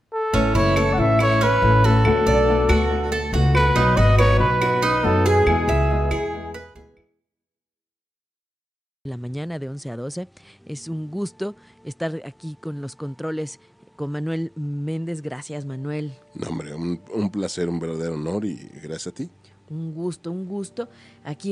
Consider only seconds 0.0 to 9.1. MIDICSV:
0, 0, Header, 1, 7, 480
1, 0, Start_track
1, 0, Key_signature, 3, "major"
1, 0, Tempo, 428266
1, 371, Time_signature, 4, 2, 24, 8
1, 10144, End_track
2, 0, Start_track
2, 0, Title_t, "Trumpet"
2, 0, Program_c, 0, 56
2, 148, Note_on_c, 0, 69, 80
2, 587, Note_off_c, 0, 69, 0
2, 625, Note_on_c, 0, 73, 86
2, 1045, Note_on_c, 0, 78, 60
2, 1062, Note_off_c, 0, 73, 0
2, 1113, Note_on_c, 0, 76, 88
2, 1129, Note_off_c, 0, 78, 0
2, 1343, Note_off_c, 0, 76, 0
2, 1364, Note_on_c, 0, 73, 95
2, 1603, Note_on_c, 0, 71, 92
2, 1620, Note_off_c, 0, 73, 0
2, 2079, Note_on_c, 0, 69, 86
2, 2096, Note_off_c, 0, 71, 0
2, 3506, Note_off_c, 0, 69, 0
2, 3976, Note_on_c, 0, 71, 90
2, 4451, Note_on_c, 0, 75, 86
2, 4468, Note_off_c, 0, 71, 0
2, 4682, Note_off_c, 0, 75, 0
2, 4689, Note_on_c, 0, 73, 97
2, 4913, Note_off_c, 0, 73, 0
2, 4926, Note_on_c, 0, 71, 84
2, 5650, Note_on_c, 0, 69, 87
2, 5667, Note_off_c, 0, 71, 0
2, 5894, Note_on_c, 0, 68, 84
2, 5911, Note_off_c, 0, 69, 0
2, 7572, Note_off_c, 0, 68, 0
2, 10144, End_track
3, 0, Start_track
3, 0, Title_t, "Cuban tres"
3, 0, Program_c, 1, 25
3, 377, Note_on_c, 1, 61, 69
3, 607, Note_off_c, 1, 61, 0
3, 617, Note_on_c, 1, 64, 65
3, 848, Note_off_c, 1, 64, 0
3, 860, Note_on_c, 1, 69, 61
3, 1323, Note_off_c, 1, 69, 0
3, 1348, Note_on_c, 1, 64, 52
3, 1574, Note_off_c, 1, 64, 0
3, 1581, Note_on_c, 1, 61, 71
3, 2043, Note_off_c, 1, 61, 0
3, 2065, Note_on_c, 1, 66, 61
3, 2525, Note_off_c, 1, 66, 0
3, 2540, Note_on_c, 1, 74, 60
3, 3002, Note_off_c, 1, 74, 0
3, 3016, Note_on_c, 1, 66, 61
3, 3480, Note_off_c, 1, 66, 0
3, 3496, Note_on_c, 1, 69, 65
3, 3727, Note_off_c, 1, 69, 0
3, 3740, Note_on_c, 1, 66, 56
3, 4202, Note_off_c, 1, 66, 0
3, 4210, Note_on_c, 1, 63, 71
3, 4444, Note_off_c, 1, 63, 0
3, 4450, Note_on_c, 1, 66, 57
3, 4684, Note_off_c, 1, 66, 0
3, 4691, Note_on_c, 1, 71, 59
3, 5156, Note_off_c, 1, 71, 0
3, 5173, Note_on_c, 1, 66, 56
3, 5405, Note_off_c, 1, 66, 0
3, 5407, Note_on_c, 1, 63, 76
3, 5874, Note_off_c, 1, 63, 0
3, 5892, Note_on_c, 1, 68, 73
3, 6357, Note_off_c, 1, 68, 0
3, 6373, Note_on_c, 1, 76, 61
3, 6837, Note_off_c, 1, 76, 0
3, 6849, Note_on_c, 1, 68, 69
3, 7315, Note_off_c, 1, 68, 0
3, 7335, Note_on_c, 1, 71, 69
3, 7565, Note_off_c, 1, 71, 0
3, 7572, Note_on_c, 1, 68, 59
3, 8037, Note_off_c, 1, 68, 0
3, 10144, End_track
4, 0, Start_track
4, 0, Title_t, "Nylon-string guitar"
4, 0, Program_c, 2, 24
4, 372, Note_on_c, 2, 52, 72
4, 381, Note_on_c, 2, 57, 68
4, 386, Note_on_c, 2, 61, 65
4, 391, Note_on_c, 2, 64, 61
4, 843, Note_off_c, 2, 52, 0
4, 848, Note_off_c, 2, 57, 0
4, 850, Note_off_c, 2, 61, 0
4, 852, Note_off_c, 2, 64, 0
4, 856, Note_on_c, 2, 52, 62
4, 864, Note_on_c, 2, 57, 63
4, 871, Note_on_c, 2, 61, 59
4, 877, Note_on_c, 2, 64, 65
4, 1080, Note_off_c, 2, 64, 0
4, 1085, Note_off_c, 2, 52, 0
4, 1089, Note_off_c, 2, 57, 0
4, 1093, Note_off_c, 2, 61, 0
4, 1094, Note_on_c, 2, 64, 50
4, 1107, Note_on_c, 2, 61, 41
4, 1119, Note_on_c, 2, 57, 44
4, 1324, Note_off_c, 2, 64, 0
4, 1330, Note_off_c, 2, 61, 0
4, 1335, Note_on_c, 2, 52, 43
4, 1336, Note_off_c, 2, 57, 0
4, 1348, Note_on_c, 2, 57, 44
4, 1354, Note_on_c, 2, 61, 41
4, 1361, Note_on_c, 2, 64, 48
4, 1565, Note_off_c, 2, 52, 0
4, 1571, Note_off_c, 2, 57, 0
4, 1574, Note_off_c, 2, 61, 0
4, 1578, Note_off_c, 2, 64, 0
4, 1813, Note_on_c, 2, 52, 62
4, 1822, Note_on_c, 2, 57, 70
4, 1830, Note_on_c, 2, 61, 68
4, 1836, Note_on_c, 2, 64, 71
4, 2044, Note_off_c, 2, 52, 0
4, 2045, Note_off_c, 2, 64, 0
4, 2048, Note_off_c, 2, 57, 0
4, 2053, Note_off_c, 2, 61, 0
4, 2059, Note_on_c, 2, 64, 42
4, 2072, Note_on_c, 2, 61, 42
4, 2084, Note_on_c, 2, 57, 38
4, 2287, Note_off_c, 2, 64, 0
4, 2293, Note_off_c, 2, 61, 0
4, 2299, Note_off_c, 2, 57, 0
4, 2299, Note_on_c, 2, 50, 66
4, 2311, Note_on_c, 2, 57, 64
4, 2319, Note_on_c, 2, 59, 64
4, 2323, Note_on_c, 2, 66, 69
4, 2763, Note_off_c, 2, 50, 0
4, 2773, Note_off_c, 2, 57, 0
4, 2776, Note_on_c, 2, 50, 66
4, 2777, Note_off_c, 2, 59, 0
4, 2779, Note_off_c, 2, 66, 0
4, 2788, Note_on_c, 2, 57, 65
4, 2796, Note_on_c, 2, 59, 64
4, 2801, Note_on_c, 2, 66, 68
4, 3003, Note_off_c, 2, 66, 0
4, 3005, Note_off_c, 2, 50, 0
4, 3011, Note_off_c, 2, 57, 0
4, 3015, Note_off_c, 2, 59, 0
4, 3017, Note_on_c, 2, 66, 45
4, 3033, Note_on_c, 2, 59, 50
4, 3041, Note_on_c, 2, 57, 38
4, 3246, Note_off_c, 2, 66, 0
4, 3247, Note_off_c, 2, 57, 0
4, 3249, Note_on_c, 2, 50, 40
4, 3254, Note_off_c, 2, 59, 0
4, 3261, Note_on_c, 2, 57, 48
4, 3272, Note_on_c, 2, 59, 46
4, 3275, Note_on_c, 2, 66, 53
4, 3482, Note_off_c, 2, 50, 0
4, 3487, Note_off_c, 2, 57, 0
4, 3487, Note_off_c, 2, 59, 0
4, 3495, Note_off_c, 2, 66, 0
4, 3729, Note_on_c, 2, 50, 61
4, 3740, Note_on_c, 2, 57, 64
4, 3747, Note_on_c, 2, 59, 69
4, 3754, Note_on_c, 2, 66, 70
4, 3957, Note_off_c, 2, 66, 0
4, 3961, Note_off_c, 2, 50, 0
4, 3967, Note_off_c, 2, 57, 0
4, 3970, Note_off_c, 2, 59, 0
4, 3970, Note_on_c, 2, 66, 38
4, 3985, Note_on_c, 2, 59, 40
4, 3999, Note_on_c, 2, 57, 41
4, 4202, Note_off_c, 2, 66, 0
4, 4209, Note_off_c, 2, 59, 0
4, 4214, Note_on_c, 2, 47, 56
4, 4216, Note_off_c, 2, 57, 0
4, 4221, Note_on_c, 2, 54, 67
4, 4227, Note_on_c, 2, 59, 67
4, 4232, Note_on_c, 2, 63, 76
4, 4237, Note_on_c, 2, 66, 75
4, 4674, Note_off_c, 2, 47, 0
4, 4677, Note_off_c, 2, 54, 0
4, 4686, Note_off_c, 2, 59, 0
4, 4687, Note_on_c, 2, 47, 57
4, 4690, Note_on_c, 2, 54, 64
4, 4692, Note_off_c, 2, 63, 0
4, 4695, Note_off_c, 2, 66, 0
4, 4700, Note_on_c, 2, 59, 68
4, 4704, Note_on_c, 2, 63, 64
4, 4709, Note_on_c, 2, 66, 79
4, 4911, Note_off_c, 2, 66, 0
4, 4920, Note_off_c, 2, 47, 0
4, 4921, Note_off_c, 2, 54, 0
4, 4924, Note_on_c, 2, 66, 58
4, 4926, Note_off_c, 2, 59, 0
4, 4928, Note_off_c, 2, 63, 0
4, 4940, Note_on_c, 2, 63, 43
4, 4950, Note_on_c, 2, 59, 39
4, 5158, Note_off_c, 2, 66, 0
4, 5161, Note_off_c, 2, 59, 0
4, 5164, Note_on_c, 2, 54, 45
4, 5166, Note_off_c, 2, 63, 0
4, 5174, Note_on_c, 2, 59, 41
4, 5182, Note_on_c, 2, 63, 51
4, 5187, Note_on_c, 2, 66, 47
4, 5398, Note_off_c, 2, 54, 0
4, 5403, Note_off_c, 2, 59, 0
4, 5407, Note_off_c, 2, 63, 0
4, 5407, Note_off_c, 2, 66, 0
4, 5635, Note_on_c, 2, 47, 64
4, 5648, Note_on_c, 2, 54, 71
4, 5649, Note_on_c, 2, 59, 73
4, 5656, Note_on_c, 2, 63, 65
4, 5661, Note_on_c, 2, 66, 69
4, 5870, Note_off_c, 2, 66, 0
4, 5873, Note_off_c, 2, 47, 0
4, 5879, Note_off_c, 2, 54, 0
4, 5880, Note_off_c, 2, 59, 0
4, 5883, Note_on_c, 2, 66, 49
4, 5884, Note_off_c, 2, 63, 0
4, 5897, Note_on_c, 2, 63, 46
4, 5909, Note_on_c, 2, 59, 38
4, 6117, Note_off_c, 2, 66, 0
4, 6124, Note_off_c, 2, 63, 0
4, 6124, Note_on_c, 2, 47, 63
4, 6130, Note_off_c, 2, 59, 0
4, 6132, Note_on_c, 2, 52, 60
4, 6140, Note_on_c, 2, 56, 68
4, 6145, Note_on_c, 2, 59, 70
4, 6149, Note_on_c, 2, 64, 71
4, 6597, Note_off_c, 2, 47, 0
4, 6601, Note_off_c, 2, 52, 0
4, 6605, Note_off_c, 2, 56, 0
4, 6608, Note_off_c, 2, 59, 0
4, 6610, Note_off_c, 2, 64, 0
4, 6611, Note_on_c, 2, 47, 67
4, 6620, Note_on_c, 2, 52, 63
4, 6624, Note_on_c, 2, 56, 65
4, 6628, Note_on_c, 2, 59, 68
4, 6637, Note_on_c, 2, 64, 62
4, 6834, Note_off_c, 2, 64, 0
4, 6841, Note_off_c, 2, 47, 0
4, 6845, Note_off_c, 2, 52, 0
4, 6847, Note_off_c, 2, 59, 0
4, 6848, Note_off_c, 2, 56, 0
4, 6848, Note_on_c, 2, 64, 53
4, 6860, Note_on_c, 2, 59, 48
4, 6869, Note_on_c, 2, 56, 42
4, 7079, Note_off_c, 2, 64, 0
4, 7085, Note_off_c, 2, 59, 0
4, 7090, Note_off_c, 2, 56, 0
4, 7093, Note_on_c, 2, 52, 43
4, 7106, Note_on_c, 2, 56, 46
4, 7111, Note_on_c, 2, 59, 48
4, 7120, Note_on_c, 2, 64, 51
4, 7322, Note_off_c, 2, 52, 0
4, 7329, Note_off_c, 2, 56, 0
4, 7331, Note_off_c, 2, 59, 0
4, 7336, Note_off_c, 2, 64, 0
4, 7576, Note_on_c, 2, 47, 65
4, 7585, Note_on_c, 2, 52, 73
4, 7588, Note_on_c, 2, 56, 62
4, 7593, Note_on_c, 2, 59, 72
4, 7598, Note_on_c, 2, 64, 72
4, 7802, Note_off_c, 2, 64, 0
4, 7803, Note_off_c, 2, 47, 0
4, 7808, Note_off_c, 2, 52, 0
4, 7810, Note_off_c, 2, 56, 0
4, 7812, Note_off_c, 2, 59, 0
4, 7815, Note_on_c, 2, 64, 43
4, 7830, Note_on_c, 2, 59, 44
4, 7842, Note_on_c, 2, 56, 36
4, 8043, Note_off_c, 2, 64, 0
4, 8051, Note_off_c, 2, 59, 0
4, 8057, Note_off_c, 2, 56, 0
4, 10144, End_track
5, 0, Start_track
5, 0, Title_t, "Upright bass"
5, 0, Program_c, 3, 32
5, 373, Note_on_c, 3, 33, 80
5, 601, Note_off_c, 3, 33, 0
5, 607, Note_on_c, 3, 30, 80
5, 1066, Note_off_c, 3, 30, 0
5, 1097, Note_on_c, 3, 33, 78
5, 1780, Note_off_c, 3, 33, 0
5, 1816, Note_on_c, 3, 33, 84
5, 2271, Note_off_c, 3, 33, 0
5, 2294, Note_on_c, 3, 38, 81
5, 2522, Note_off_c, 3, 38, 0
5, 2536, Note_on_c, 3, 35, 90
5, 2991, Note_off_c, 3, 35, 0
5, 3016, Note_on_c, 3, 38, 82
5, 3699, Note_off_c, 3, 38, 0
5, 3728, Note_on_c, 3, 37, 90
5, 4186, Note_off_c, 3, 37, 0
5, 4209, Note_on_c, 3, 35, 98
5, 4439, Note_off_c, 3, 35, 0
5, 4453, Note_on_c, 3, 32, 92
5, 4908, Note_off_c, 3, 32, 0
5, 4934, Note_on_c, 3, 35, 80
5, 5616, Note_off_c, 3, 35, 0
5, 5650, Note_on_c, 3, 42, 86
5, 6106, Note_off_c, 3, 42, 0
5, 6123, Note_on_c, 3, 40, 91
5, 6354, Note_off_c, 3, 40, 0
5, 6362, Note_on_c, 3, 37, 91
5, 6822, Note_off_c, 3, 37, 0
5, 6843, Note_on_c, 3, 40, 77
5, 7531, Note_off_c, 3, 40, 0
5, 7568, Note_on_c, 3, 38, 71
5, 7785, Note_off_c, 3, 38, 0
5, 7809, Note_on_c, 3, 40, 74
5, 8026, Note_off_c, 3, 40, 0
5, 10144, End_track
6, 0, Start_track
6, 0, Title_t, "Muted nylon-string guitar strokes"
6, 1580, Note_on_c, 9, 29, 56
6, 1692, Note_off_c, 9, 29, 0
6, 3494, Note_on_c, 9, 29, 53
6, 3606, Note_off_c, 9, 29, 0
6, 5407, Note_on_c, 9, 29, 54
6, 5519, Note_off_c, 9, 29, 0
6, 7336, Note_on_c, 9, 29, 60
6, 7448, Note_off_c, 9, 29, 0
6, 10144, End_track
7, 0, Start_track
7, 0, Title_t, "Drums"
7, 853, Note_on_c, 9, 75, 57
7, 965, Note_off_c, 9, 75, 0
7, 1334, Note_on_c, 9, 75, 54
7, 1447, Note_off_c, 9, 75, 0
7, 2297, Note_on_c, 9, 75, 58
7, 2409, Note_off_c, 9, 75, 0
7, 3021, Note_on_c, 9, 75, 62
7, 3133, Note_off_c, 9, 75, 0
7, 3977, Note_on_c, 9, 75, 58
7, 4089, Note_off_c, 9, 75, 0
7, 4691, Note_on_c, 9, 75, 60
7, 4803, Note_off_c, 9, 75, 0
7, 5173, Note_on_c, 9, 75, 55
7, 5285, Note_off_c, 9, 75, 0
7, 6128, Note_on_c, 9, 75, 58
7, 6240, Note_off_c, 9, 75, 0
7, 6849, Note_on_c, 9, 75, 61
7, 6961, Note_off_c, 9, 75, 0
7, 7809, Note_on_c, 9, 75, 56
7, 7921, Note_off_c, 9, 75, 0
7, 10144, End_track
0, 0, End_of_file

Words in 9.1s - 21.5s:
la mañana, de 11 a 12. Es un gusto estar aquí con los controles con Manuel Méndez. Gracias, Manuel. No, hombre, un, un placer, un verdadero honor y gracias a ti. Un gusto, un gusto aquí